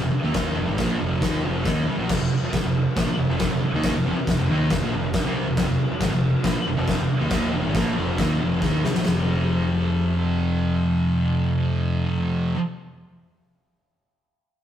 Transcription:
0.01 F1 F2 C3
0.12 muted distorted electric guitar stroke, muted fingered electric bass stroke
0.23 D#2 D#3 A#3
0.34 D#2 D#3 A#3 D#4, kick, snare, crash
0.55 F1 F2 C3
0.68 G#1 G#2 D#3
0.78 A#1 A#2 F3 A#3, kick, snare, crash
0.99 F1 F2 C3 F3
1.21 D#2 D#3 A#3 D#4, kick, snare, crash
1.43 F1 F2 C3 F3
1.65 D#2 D#3 A#3 D#4, kick, snare, crash
1.87 C2 C3 G3
1.98 A#1 A#2 F3
2.09 F1 F2 C3, kick, snare, crash
2.20 F1 F2 C3
2.31 muted distorted electric guitar stroke, muted fingered electric bass stroke
2.42 muted distorted electric guitar stroke, muted fingered electric bass stroke
2.53 G#1 G#2 D#3, kick, snare, crash
2.64 F1 F2 C3
2.96 A#1 A#2 F3, kick, snare, crash
3.07 muted distorted electric guitar stroke, muted fingered electric bass stroke
3.18 F1 F2 C3
3.29 F1 F2 C3 F3
3.39 kick, snare, crash
3.51 F1 F2 C3
3.62 muted fingered electric bass stroke, muted distorted electric guitar stroke
3.73 D#2 D#3 A#3 D#4
3.83 kick, snare, crash
3.94 F1 F2 C3
4.05 F1 F2 C3
4.16 muted fingered electric bass stroke, muted distorted electric guitar stroke
4.27 F1 F2 C3, kick, snare, crash
4.37 F1 F2 C3
4.49 D#2 D#3 A#3 D#4
4.70 F1 F2 C3, kick, snare, crash
4.81 A#1 A#2 F3
4.93 F1 F2 C3
5.13 kick, snare, crash
5.24 C2 C3 G3 C4
5.47 F1 F2 C3
5.57 F1 F2 C3, kick, snare, crash
5.68 F1 F2 C3
5.79 muted distorted electric guitar stroke, muted fingered electric bass stroke
5.90 muted distorted electric guitar stroke, muted fingered electric bass stroke
6.00 G#1 G#2 D#3, kick, snare, crash
6.12 F1 F2 C3
6.44 A#1 A#2 F3, kick, snare, crash
6.56 muted distorted electric guitar stroke, muted fingered electric bass stroke
6.67 F1 F2 C3
6.77 F1 F2 C3 F3
6.88 kick, snare, crash
6.98 F1 F2 C3
7.09 muted distorted electric guitar stroke, muted fingered electric bass stroke
7.19 D#2 D#3 A#3
7.30 D#2 D#3 A#3 D#4, kick, snare, crash
7.51 F1 F2 C3
7.63 G#1 G#2 D#3
7.73 A#1 A#2 F3 A#3, kick, snare, crash
7.96 F1 F2 C3 F3
8.18 D#2 D#3 A#3 D#4, kick, snare, crash
8.40 F1 F2 C3 F3
8.62 D#2 D#3 A#3 D#4, kick, snare
8.84 C2 C3 G3, snare
8.94 A#1 A#2 F3, snare
9.04 F1 F2 C3, snare
9.08 F3

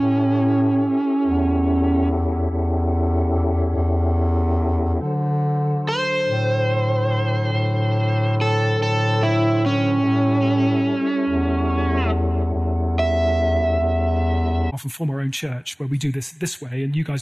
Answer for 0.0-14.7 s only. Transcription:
Already playing: C#4
0.00 A2 C#4 E4 G4 A4
1.26 E2
2.51 E2
3.76 E2
5.00 D3 F#3 A4 C5
5.89 C5
6.28 A2
7.53 A2
8.41 A4
8.78 A2
8.83 A4
9.23 E4
9.66 C#4
10.03 A2 G3 C#4 E4 A4
11.29 E2
12.54 E2
12.99 E5
13.79 E2

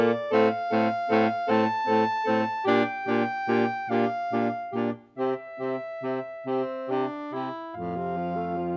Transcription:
Already playing: A#2 A#3 D5
0.31 A2 C4 A4 F5
0.71 A2 C4 A4
1.09 A2 C4 A4
1.47 A2 C4 A4 A5
1.86 A2 C4 A4
2.24 C4 A4
2.28 A2
2.65 A#2 D4 G4 G5
3.06 A#2 D4 G4
3.48 A#2 D4 G4
3.90 A#2 D4 G4 F5
4.32 A#2 D4 G4
4.72 A#2 D4 G4
5.17 C3 C4 G4 E5
5.60 C3 C4 G4
6.03 C3 C4 G4
6.46 C3 C4 G4
6.88 C3 D4 G4
7.32 C3 E4 G4
7.74 F2 A2 F4 F5
7.96 C3
8.17 F3
8.35 A3
8.56 F3

